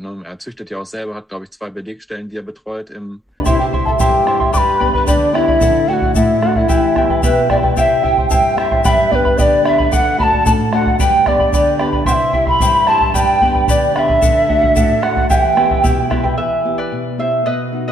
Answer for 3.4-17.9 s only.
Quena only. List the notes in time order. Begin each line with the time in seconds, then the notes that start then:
3.45 E5
3.59 G5
3.85 A5
3.99 G5
4.53 D6
4.58 B5
4.94 B5
5.07 D5
5.34 E5
5.88 G5
5.93 F#5
6.16 E5
6.43 F#5
6.57 E5
7.23 B4
7.51 D5
7.77 E5 F#5
8.04 G5
8.30 A5
8.34 G5
8.57 E5
8.84 F#5
8.88 E5
9.12 B4 D5
9.38 D5 D#5
9.65 E5
9.92 F#5
10.19 B5
10.23 A5
10.46 A5
10.73 F#5
11.00 G5
11.27 D5
12.08 F#5
12.13 E5
12.49 B5
12.88 A5
13.15 G5
13.69 D5
13.95 F#5
13.99 E5
15.03 F#5
15.30 G5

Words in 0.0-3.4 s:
Ne? Er züchtet ja auch selber, hat, glaube ich, zwei Belegstellen, die er betreut im,